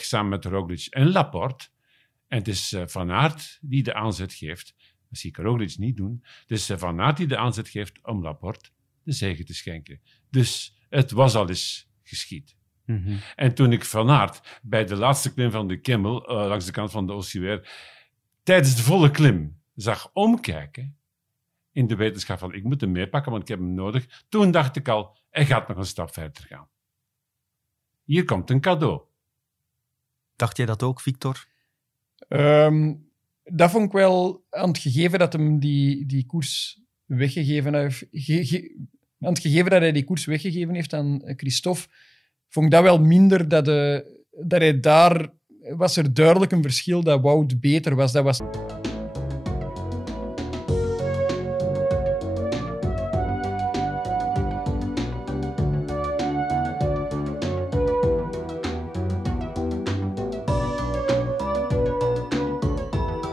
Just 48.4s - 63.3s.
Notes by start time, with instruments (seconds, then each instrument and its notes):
Already playing: analog synth pad A3 C#4 E4, analog polysynth A4
48.54 analog synth bass A1, synth arpeggio sound A4, closed hi-hat
48.69 synth arpeggio sound E5, closed hi-hat
48.84 analog synth bass A1, synth arpeggio sound A4, snare, closed hi-hat
49.15 analog synth bass C#2, synth arpeggio sound E3, closed hi-hat
49.30 synth arpeggio sound C#4, closed hi-hat
49.46 analog synth bass F#1, analog synth pad F#3 B4, synth arpeggio sound F#4, kick, closed hi-hat
49.61 synth arpeggio sound E5
49.76 analog synth bass F#1, closed hi-hat
49.92 synth arpeggio sound B3, closed hi-hat
50.07 analog synth bass A1, synth arpeggio sound E3, snare, closed hi-hat
50.22 synth arpeggio sound B3
50.38 analog synth bass E1, synth arpeggio sound F#4, snare, closed hi-hat
50.53 synth arpeggio sound E5, snare, closed hi-hat
50.68 analog synth bass F#1, analog synth pad C#3 A#3 F#4, synth arpeggio sound C#3, fm electric piano A#3 C#4 F#4, analog polysynth A#4, kick, closed hi-hat, crash
50.84 synth arpeggio sound A#3
50.99 analog synth bass F#1, synth arpeggio sound F#4, analog polysynth C#5, closed hi-hat
51.14 synth arpeggio sound C#5, closed hi-hat
51.29 analog synth bass F#1, synth arpeggio sound F#4, snare, closed hi-hat
51.60 analog synth bass G1, synth arpeggio sound C#3, analog polysynth C#5, closed hi-hat
51.75 synth arpeggio sound A#3, closed hi-hat
51.91 analog synth bass F#1, synth arpeggio sound F#4, kick, closed hi-hat
52.06 synth arpeggio sound C#5
52.21 analog synth bass F#1, fm electric piano A#3 C#4 E4, closed hi-hat
52.37 synth arpeggio sound A#3, analog polysynth D5, closed hi-hat
52.52 analog synth bass A#1, synth arpeggio sound C#3, snare, closed hi-hat
52.67 synth arpeggio sound A#3
52.82 analog synth bass F#1, fm electric piano A#3 C#4 F#4, synth arpeggio sound F#4, analog polysynth E5, kick, closed hi-hat
52.98 synth arpeggio sound C#5, closed hi-hat
53.13 analog synth bass G1, synth arpeggio sound F#3, analog synth pad G3 D4 B4 F#5, fm electric piano B3 D4 G4, analog polysynth F#5, kick, closed hi-hat
53.28 synth arpeggio sound B3
53.44 analog synth bass G1, synth arpeggio sound G4, closed hi-hat
53.59 synth arpeggio sound F#5, closed hi-hat
53.74 analog synth bass G1, synth arpeggio sound G4, analog polysynth F#5, snare, closed hi-hat
54.05 analog synth bass A1, synth arpeggio sound F#3, closed hi-hat
54.20 synth arpeggio sound B3, closed hi-hat
54.36 analog synth bass G1, synth arpeggio sound G4, kick, closed hi-hat
54.51 synth arpeggio sound F#5
54.66 analog synth bass G1, fm electric piano B3 D4 A4, kick, closed hi-hat
54.81 synth arpeggio sound B3, closed hi-hat
54.97 analog synth bass B1, synth arpeggio sound F#3, snare, closed hi-hat
55.12 synth arpeggio sound B3
55.27 analog synth bass C#2, fm electric piano B3 D4 G4, synth arpeggio sound G4, closed hi-hat
55.43 synth arpeggio sound F#5, closed hi-hat
55.58 analog synth bass D2, synth arpeggio sound D3, analog synth pad D3 A3 D4, fm electric piano A3 D4 F#4, kick, closed hi-hat
55.73 synth arpeggio sound C#4
55.88 analog synth bass D2, synth arpeggio sound F#4, analog polysynth D5, closed hi-hat
56.04 synth arpeggio sound D5, closed hi-hat
56.19 analog synth bass D2, synth arpeggio sound F#4, analog polysynth F#5, snare, closed hi-hat
56.50 analog synth bass E2, synth arpeggio sound D3, closed hi-hat
56.65 synth arpeggio sound C#4, closed hi-hat
56.80 analog synth bass D2, synth arpeggio sound F#4, analog polysynth D5, kick, closed hi-hat
56.96 synth arpeggio sound D5
57.11 analog synth bass D2, fm electric piano A3 D4 A4, closed hi-hat
57.26 synth arpeggio sound C#4, closed hi-hat
57.42 analog synth bass F#2, synth arpeggio sound D3, analog polysynth C#5, snare, closed hi-hat
57.57 synth arpeggio sound C#4
57.72 analog synth bass D2, fm electric piano A3 D4 A4, synth arpeggio sound F#4, analog polysynth B4, kick, closed hi-hat
57.87 synth arpeggio sound D5, closed hi-hat
58.03 analog synth bass E2, synth arpeggio sound E3, analog synth pad E3 B3 G4, fm electric piano B3 E4 G4, kick, closed hi-hat
58.18 synth arpeggio sound G3
58.33 analog synth bass E2, synth arpeggio sound F#4, closed hi-hat
58.49 synth arpeggio sound E5, closed hi-hat
58.64 analog synth bass E2, synth arpeggio sound F#4, snare, clap, closed hi-hat
58.95 analog synth bass F#2, synth arpeggio sound E3, closed hi-hat
59.10 synth arpeggio sound G3, closed hi-hat
59.25 analog synth bass E2, synth arpeggio sound F#4, kick, closed hi-hat
59.41 synth arpeggio sound E5
59.56 analog synth bass E2, fm electric piano B3 E4 G4, closed hi-hat
59.71 synth arpeggio sound G3, closed hi-hat
59.87 analog synth bass G2, synth arpeggio sound E3, snare, clap, closed hi-hat
60.02 synth arpeggio sound G3
60.17 analog synth bass A1, fm electric piano B3 E4 G4, synth arpeggio sound F#4, closed hi-hat
60.32 synth arpeggio sound E5, closed hi-hat
60.48 analog synth bass B1, synth arpeggio sound C#3, analog synth pad B3 D4, fm electric piano D4 F#4 B4, analog polysynth D5, synth bell B5, kick, closed hi-hat, crash
60.63 synth arpeggio sound B3
60.78 analog synth bass B1, synth arpeggio sound D4, synth bell D6, closed hi-hat
60.94 synth arpeggio sound C#5, analog polysynth C#5, closed hi-hat
61.09 analog synth bass B1, synth arpeggio sound D4, snare, clap, closed hi-hat
61.39 analog synth bass C#2, synth arpeggio sound C#3, analog polysynth D5, synth bell B5, closed hi-hat
61.55 synth arpeggio sound B3, closed hi-hat
61.70 analog synth bass B1, synth arpeggio sound D4, analog polysynth B4, kick, closed hi-hat
61.86 synth arpeggio sound C#5
62.01 analog synth bass B1, synth arpeggio sound D4, fm electric piano D4 F#4 B4, synth bell B5, closed hi-hat
62.16 synth arpeggio sound B3, closed hi-hat
62.32 analog synth bass D2, synth arpeggio sound C#3, analog polysynth B4, snare, clap, closed hi-hat
62.47 synth arpeggio sound B3
62.62 analog synth bass D2, fm electric piano D4 F#4 C#5, synth arpeggio sound D4, analog polysynth A4, synth bell C#6, kick, closed hi-hat
62.77 synth arpeggio sound C#5, closed hi-hat
62.93 analog synth bass E2, analog synth pad E3 E4 G4 B4, synth arpeggio sound E3, fm electric piano E4 G4 B4, analog polysynth A4, synth bell B5, kick, closed hi-hat
63.08 synth arpeggio sound B3
63.23 analog synth bass E2, synth arpeggio sound G4, synth bell E6, closed hi-hat